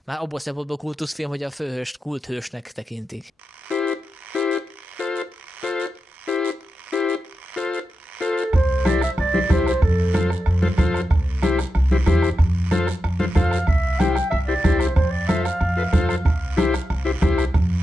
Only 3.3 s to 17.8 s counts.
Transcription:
3.39 long guiro
3.70 E4 G4 C5, short guiro
3.87 short guiro
4.03 long guiro
4.35 E4 G4 C5, short guiro
4.51 short guiro
4.67 long guiro
4.99 F4 A4 C5, short guiro
5.16 short guiro
5.32 long guiro
5.63 F4 A4 C5, short guiro
5.80 short guiro
5.95 long guiro
6.27 E4 G4 C5, short guiro
6.45 short guiro
6.61 long guiro
6.92 E4 G4 C5, short guiro
7.09 short guiro
7.25 long guiro
7.56 F4 A4 C5, short guiro
7.74 short guiro
7.90 long guiro
8.21 F4 A4 C5, short guiro
8.38 short guiro
8.53 C2 C5, bombo low, bombo rim, long guiro
8.85 E4 G4 C5 D5, bombo rim, high conga, short guiro
9.01 E5, bombo rim, short guiro
9.18 C2 D5, bombo rim, long guiro
9.33 E4 G4 C5, high conga
9.49 C2 E4 G4 C5, bombo low, bombo rim, high conga, short guiro
9.66 C5, bombo rim, short guiro
9.82 F2 A4, bombo low, bombo rim, long guiro
10.14 F4 A4 C5, bombo rim, high conga, short guiro
10.30 bombo rim, short guiro
10.46 F2, bombo rim, long guiro
10.62 F4 A4 C5, high conga
10.78 F2 F4 A4 C5, bombo low, bombo rim, high conga, short guiro
10.94 bombo rim, short guiro
11.10 C2, bombo low, bombo rim, long guiro
11.42 E4 G4 C5, bombo rim, high conga, short guiro
11.59 bombo rim, short guiro
11.75 C2, bombo rim, long guiro
11.91 E4 G4 C5, high conga
12.06 E2 E4 G4 C5, bombo low, bombo rim, high conga, short guiro
12.22 bombo rim, short guiro
12.38 F2, bombo low, bombo rim, long guiro
12.71 F4 A4 C5, bombo rim, high conga, short guiro
12.87 bombo rim, short guiro
13.04 F2, bombo rim, long guiro
13.19 F4 A4 C5, high conga
13.35 F2 F4 A4 C5 F5, bombo low, bombo rim, high conga, short guiro
13.51 bombo rim, short guiro
13.67 C2 E5, bombo low, bombo rim, long guiro
13.99 E4 G4 C5 G5, bombo rim, high conga, short guiro
14.14 G5, bombo rim, short guiro
14.30 C2 E5, bombo rim, long guiro
14.47 E4 G4 C5 D5
14.64 C2 E4 G4 C5, bombo low, bombo rim, high conga, short guiro
14.80 C5, bombo rim, short guiro
14.96 F2 C5, bombo low, bombo rim, long guiro
15.11 D5
15.28 F4 A4 C5 E5, bombo rim, high conga, short guiro
15.44 F5, bombo rim, short guiro
15.61 F2, bombo rim, long guiro
15.77 F4 A4 B4
15.93 F2 F4 A4 C5, bombo low, bombo rim, high conga, short guiro
16.09 bombo rim, short guiro
16.25 C2, bombo low, bombo rim, long guiro
16.57 E4 G4 C5, bombo rim, high conga, short guiro
16.74 bombo rim, short guiro
16.90 C2, bombo rim, long guiro
17.05 E4 G4 C5
17.21 C2 E4 G4 C5, bombo low, bombo rim, high conga, short guiro
17.38 bombo rim, short guiro
17.54 F2, bombo low, bombo rim, long guiro

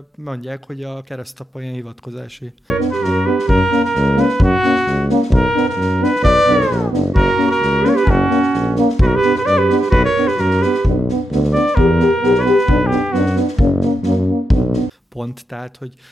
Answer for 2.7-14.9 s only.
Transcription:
2.71 A#4
2.78 B3 D4, snare
2.91 G4 B4, snare
3.02 F#2 F#4 A#4, snare
3.26 B3 D4 G4 B4
3.39 snare
3.48 F#2 A#4, kick
3.71 A#3 C#4, snare
3.85 A#4, snare
3.95 C#2, snare
4.16 A#3 C#4, snare
4.20 B4
4.29 snare
4.40 F#2, kick
4.44 F#4
4.63 A#3 C#4, snare
4.76 snare
4.87 C#2, snare
5.10 A#3 C#4, snare
5.22 snare
5.31 B1 A#4, kick
5.55 B3 D4, snare
5.69 A#4, snare
5.77 F#2
5.81 snare
6.01 B3 D4 B4, snare
6.16 snare
6.22 B1 B4 D5, kick
6.39 snare
6.46 B1 B3 D4, snare
6.61 snare
6.69 A#1, snare
6.92 F#1 B3 D4, snare
7.13 F#1 F#4 A#4, kick
7.37 A#3 C#4, snare
7.47 F#4 A#4, snare
7.60 C#2, snare
7.81 C#4 G4 B4
7.85 A#3 A#4, snare
7.89 C#5
7.94 G4 B4, snare
8.05 F#1 C#4, kick
8.10 F#4
8.29 A#3 C#4, snare
8.43 snare
8.54 A#1, snare
8.76 A#3 C#4, snare
8.89 snare
8.99 B1 F#4 B4, kick
9.07 F#4 A#4
9.15 G4 B4
9.22 B3 D4, snare
9.35 G4 B4, snare
9.42 B4 D5
9.46 F#2, snare
9.57 G4 B4
9.70 B3 D4, snare
9.79 G4 B4, snare
9.90 B1 F#4 B4, kick
10.05 A#4 C#5
10.16 B3 D4, snare
10.27 G4 B4, snare
10.35 F#2 F#4, snare
10.40 A#4
10.51 snare
10.59 G4 B4, snare
10.64 B3 D4
10.74 snare
10.85 B1 B3 D4, kick
11.09 B3 D4, snare
11.31 D2 B3, snare
11.35 D4
11.44 snare
11.53 B3 D4 D5, snare
11.66 snare
11.75 E2 B3 G4 A#4, kick
11.99 B3 G4, snare
12.22 B1 B3 G4, snare
12.35 snare
12.39 B4 C#5
12.44 B3 G4, snare
12.58 snare
12.67 B1 B3 D4, kick
12.87 B3 G4
12.91 D4, snare
13.12 F#2 B3 D4 F#4, snare
13.26 snare
13.36 B3 D4, snare
13.48 snare
13.58 F#1 A#3 C#4, kick
13.81 A#3 C#4, snare
14.03 F#2 A#3 C#4, snare
14.29 A#3 C#4
14.50 B1 B3 D4, kick
14.73 B3 D4, snare

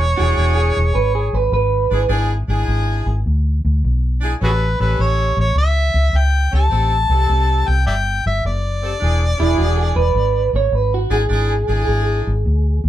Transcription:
Already playing: E1 C#5
0.17 E1 D4 E4 F#4 G#4
0.37 E1
0.56 G#4
0.77 E1
0.95 G#1 B4
1.15 G#4
1.33 G#1 B4
1.52 G#1 B4
1.90 G#1 D4 E4 G#4
2.08 G#1 D4 E4 G#4
2.48 G#1 D4 E4 G#4
2.68 G#1
3.06 G#1
3.26 D2
3.65 D2
3.84 B1
4.21 D4 E4 G#4
4.40 A1 C#4 G4 A4
4.44 F#4 G#4 B4
4.78 A1 C#4 G4 A4 B4
4.99 A1 C#5
5.37 A1 C#5
5.56 C#2 E5
5.94 C#2
6.13 C#2
6.17 G5
6.52 C#2 C#4 G4 A4 A5
6.70 A1 C4 G4 A4
7.09 C2 C4 G4 A4
7.29 C2
7.68 C2 G5
7.86 G1 D5 E5 G5
8.26 G1 E5
8.45 F#1 D5
8.81 C4 G4 A4
9.00 E1 D4 E4 G#4
9.37 E1 D4 E4 G#4
9.58 E1 F#4
9.77 G#4
9.95 E1 B4
10.14 G#1
10.53 G#1 C#5
10.72 G#1 B4
10.94 F#4
11.09 G#1 D4 E4 G#4
11.13 G#4
11.29 G#1 D4 E4 G#4
11.67 G#1 D4 E4 G#4
11.88 G#1
12.27 G#1
12.46 D2
12.84 D2

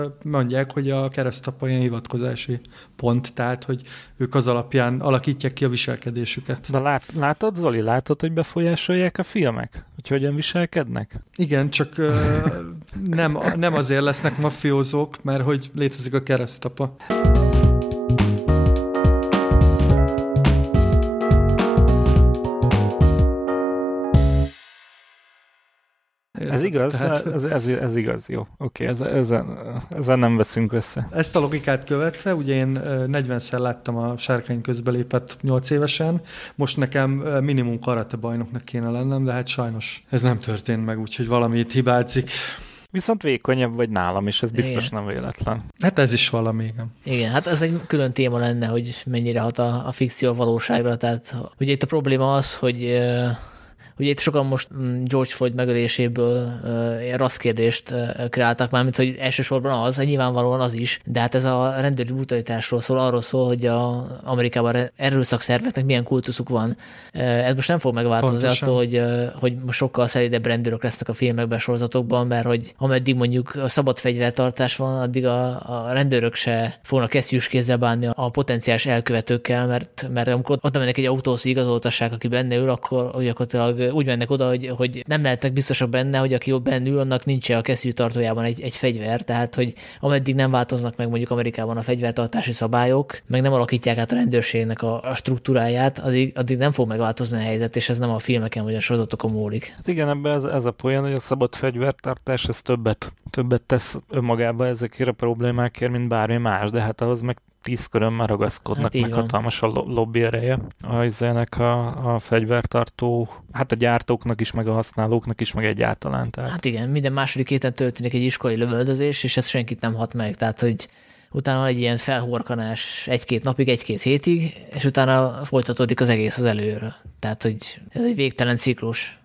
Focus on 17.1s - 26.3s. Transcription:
Already playing: A#3 F#4 G#4 E5
17.25 A#1, kick, closed hi-hat
17.35 B1 B3 F#4 G#4 D5, open hi-hat
17.42 D#5
17.53 C2, snare, closed hi-hat
17.63 B1, kick, closed hi-hat
17.82 closed hi-hat
17.91 muted fingered electric bass stroke, closed hi-hat
18.10 B2, closed hi-hat
18.19 G#2, snare, clap, closed hi-hat
18.38 closed hi-hat
18.48 D#2 C#4 F#4 A#4 D#5, open hi-hat
18.66 kick, closed hi-hat
18.76 closed hi-hat
18.94 C#4 F#4 A#4 D#5, closed hi-hat
19.05 kick, closed hi-hat
19.23 closed hi-hat
19.33 C#4 F#4 A#4 D#5, snare, clap, closed hi-hat
19.51 G#1, kick, closed hi-hat
19.61 D#2, kick, open hi-hat
19.79 D2, snare, closed hi-hat
19.90 C#2 C#4 G#4 B4 D#5, kick, closed hi-hat
19.97 E5
20.08 closed hi-hat
20.18 muted fingered electric bass stroke, closed hi-hat
20.36 C#3, closed hi-hat
20.46 C#2, snare, clap, closed hi-hat
20.64 closed hi-hat
20.74 F#2 A#3 F#4 G#4 E5, kick, open hi-hat
20.92 kick, closed hi-hat
21.02 closed hi-hat
21.21 A#3 F#4 G#4 E5, closed hi-hat
21.31 F#1, kick, closed hi-hat
21.49 closed hi-hat
21.59 A#3 F#4 G#4 A#4, snare, clap, closed hi-hat
21.77 A#1, kick, closed hi-hat
21.88 B1 B3 F#4 G#4 D#5, open hi-hat
22.06 C2, snare, closed hi-hat
22.16 B1, kick, closed hi-hat
22.35 closed hi-hat
22.44 C#5 A#5, muted fingered electric bass stroke, closed hi-hat
22.62 B2 B4 G#5, closed hi-hat
22.72 G#2 A#4 F#5, snare, clap, closed hi-hat
22.90 F#4 D#5, closed hi-hat
23.01 D#2 C#4 F#4 A#4 D#5, kick, open hi-hat
23.19 kick, closed hi-hat
23.47 C#4 F#4 A#4 D#5
24.04 G#5
24.14 C#2 C#4 G#4 B4 E5, kick, crash

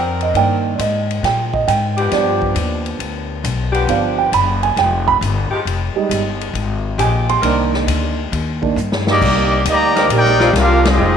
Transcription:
Already playing: F2 D#3 C4 D4 A#4 G5
0.21 D#5, ride
0.34 G2 D#3 A#3 D4 G5, ride
0.76 G#2 D5, hi-hat pedal, ride
0.81 D#5
1.11 ride
1.23 A#2 G5, snare, ride
1.54 D#5, kick
1.68 G#2 G5, hi-hat pedal, ride
1.97 F3 B3 D4 G4, ride
2.11 G2 F3 B3 D4 D5, snare, ride
2.42 kick
2.55 D#2, hi-hat pedal, ride
2.86 ride
2.99 D2, ride
3.44 B1, hi-hat pedal, ride
3.72 F3 B3 D4 G4, ride
3.87 G1 F3 B3 D4 F5, ride
4.18 G5
4.32 F#1 B5, hi-hat pedal, ride
4.63 G#5, ride
4.76 F1 G5, snare, ride
5.08 B5, kick
5.21 G1, hi-hat pedal, ride
5.51 F3 G#3 D#4 G4, muted upright bass stroke
5.65 F1, ride
5.95 G3 G#3 D#4, muted upright bass stroke
6.09 G1, hi-hat pedal, ride
6.41 ride
6.53 G#1, ride
6.98 A#1 F3 G#3 D#4 G4 G#5, hi-hat pedal, ride
7.29 C6, ride
7.42 C2 D#3 A#3 C4 D4 A#4, ride
7.74 snare
7.87 D2, hi-hat pedal, ride
8.32 D#2, ride
8.62 D#3 A#3 D4, kick
8.76 G2, hi-hat pedal
8.92 snare
9.07 G3 A#3 D#4 G4 D5 D#5, snare
9.21 C2, kick, crash
9.65 D2 G3 A#3 D#4, hi-hat pedal, ride
9.70 G4 D5 D#5 A#5
9.95 D#3 C4 D4 A#4, snare, ride
10.09 A#1 A#3 G4, ride
10.13 D#4 A#4 D5 G5
10.25 snare
10.39 D#3 C4 D4 F4, snare
10.53 C2 F4, snare, hi-hat pedal, ride
10.59 D4 G4 A#4 F5
10.85 G#3 C4 D#4 G4 G#4 D#5, snare, ride
10.98 F1 F3 G#3 D#4 F4

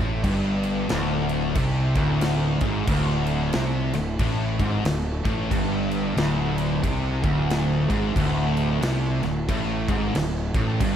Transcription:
Already playing: A1 A2
0.24 G1 G2, kick, crash
0.63 crash
0.89 D1 D2, snare, crash
1.29 crash
1.55 C2 C3, kick, crash
1.95 D1 D2, kick, crash
2.21 snare, crash
2.61 G#1 G#2, kick, crash
2.87 D1 D2, kick, crash
3.27 crash
3.53 C2 C3, snare, crash
3.93 D1 D2, snare, crash
4.19 A1 A2, kick, crash
4.59 G#1 G#2, kick, crash
4.83 D1 D2, snare, crash
5.25 A1 A2, kick, crash
5.51 G1 G2, kick, crash
5.91 crash
6.16 D1 D2, snare, crash
6.58 crash
6.83 C2 C3, kick, crash
7.22 D1 D2, kick, crash
7.50 snare, crash
7.89 G#1 G#2, kick, crash
8.15 D1 D2, kick, crash
8.57 crash
8.82 C2 C3, snare, crash
9.22 D1 D2, snare, crash
9.49 A1 A2, kick, crash
9.88 G#1 G#2, kick, crash
10.15 D1 D2, snare, crash
10.54 A1 A2, kick, crash
10.80 G1 G2, kick, crash

